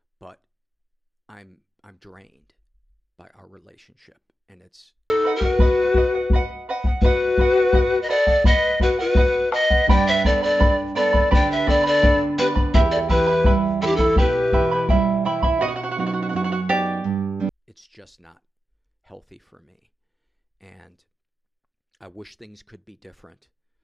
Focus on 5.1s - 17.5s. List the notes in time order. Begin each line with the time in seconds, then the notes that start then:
Already playing: D#4 A4 B4 D#5 F#5
5.25 B4 D#5 F#5
5.36 G4 A#4
5.41 F#4 D#5 F#5, bombo low
5.54 B4
5.59 B4 D#5 F#5, bombo low
5.94 B4 D#5 F#5, bombo low
6.14 D#5 F#5
6.30 B4, bombo low
6.34 D#5 F#5
6.69 B4 D#5 F#5
6.84 F#5, bombo low
6.88 D#5
7.01 F#4 B4 D#5 F#5, bombo low
7.38 B4 D#5 F#5, bombo low
7.57 D#5 F#5
7.73 B4 D#5 F#5, bombo low
8.02 B4 D#5
8.09 A4 B4 D5 D#5 F#5
8.27 D#5 F#5, bombo low
8.44 B4 D#5 F#5, bombo low
8.80 F#4 B4 D#5 F#5, bombo low
8.99 F#4 B4 D#5 F#5
9.15 B4 D#5 F#5, bombo low
9.51 B4 D#5 F#5, bombo rim
9.57 B4
9.70 D#5 F#5, bombo low
9.87 G2 G4 B4 D5 G5 B5, bombo low
9.91 D5
10.07 B4 E5
10.24 B3 A4 B4 D5 G5 B5, bombo low
10.43 A4 B4 D5 B5
10.59 D4 B4 D5 G5 B5, bombo low
10.95 B3 A4 B4 D5 G5 B5
11.13 B4 D5 B5, bombo low
11.31 D3 G4 B4 D5 G5 B5, bombo low
11.52 B4 E5
11.66 B3 A4 B4 D5 G5 B5, bombo low
11.84 A4 B4 D5 B5
12.02 D4 B4 D5 G5 B5, bombo low
12.38 B3 G4 B4 D5 G5 B5
12.55 B4 D5 B5, bombo low
12.74 E2 E4 G4 B4 E5 G5 B5, bombo low
12.92 A4 D5
13.09 E3 E4 G4 B4 E5 G5 B5, bombo low
13.27 E4 E5 B5
13.44 G3 E4 E5 G5 B5, bombo low
13.81 E3 E4 A4 E5 G5 B5
13.85 E4 G4
13.91 D4
13.96 E4 A4 B5, bombo low
14.00 E4 E5
14.16 B2 E4 G4 B4 E5 G5 B5, bombo low
14.21 G4
14.52 E3 E4 E5 G5 B5, bombo low
14.72 E4 E5 B5
14.89 G3 E4 E5 G5 B5, bombo low
15.25 E3 E4 E5 G5 B5
15.42 E4 E5 B5, bombo low
15.61 B2 F#4 D#5
15.76 F#4
15.84 F#4
15.91 F#4
15.98 F#3 B3 D#4 F#4
16.07 F#4
16.13 F#4
16.22 F#4
16.29 F#2 F#4
16.36 F#4
16.44 F#4
16.52 F#4
16.69 B3 D#4 F#4 G4 D5
17.04 G2
17.40 G3 B3 D4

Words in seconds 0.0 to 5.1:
but I'm I'm drained by our relationship, and it's